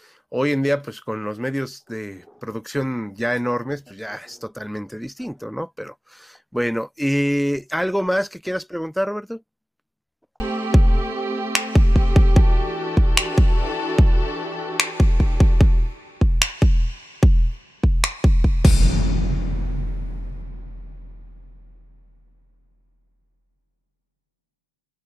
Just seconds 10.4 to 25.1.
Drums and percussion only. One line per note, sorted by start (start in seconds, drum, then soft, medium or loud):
10.74 kick loud
11.55 finger snap medium
11.75 kick loud
11.96 kick medium
12.16 kick loud
12.36 kick loud
12.97 kick medium
13.17 finger snap medium
13.38 kick loud
13.98 kick loud
14.80 finger snap medium
15.00 kick medium
15.20 kick medium
15.40 kick medium
15.61 kick loud
16.21 kick medium
16.42 finger snap medium
16.62 kick loud
17.23 kick loud
17.84 kick medium
18.04 finger snap medium
18.24 kick loud
18.44 kick medium
18.65 kick loud
18.65 crash medium